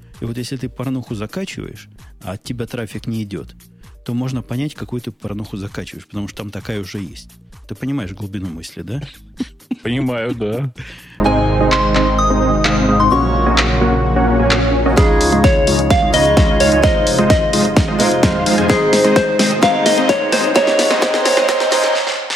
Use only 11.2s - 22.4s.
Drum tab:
HH |----------------|----------------|x-oxx-oxx-oxx-ox|x-oxx-oxx-oxx-ox|
CP |----x-x-----x---|----x-------x---|----------------|----------------|
SD |----------------|----------------|o---o---o---o---|o---o---o---o---|
BD |----------------|----------------|o---o---o---o---|o---o---o---o---|

HH |x-oxx-oxx-oxx-ox|x-oxx-oxx-ox----|
CP |----------------|----------------|
SD |o-o-o-o-o-o-o-o-|oooooooooooooo-o|
BD |o---o---o---o---|o---o---o-------|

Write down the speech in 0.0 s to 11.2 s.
и вот если ты порнуху закачиваешь, а от тебя трафик не идет, то можно понять, какую ты порнуху закачиваешь, потому что там такая уже есть. Ты понимаешь глубину мысли, да? Понимаю, да.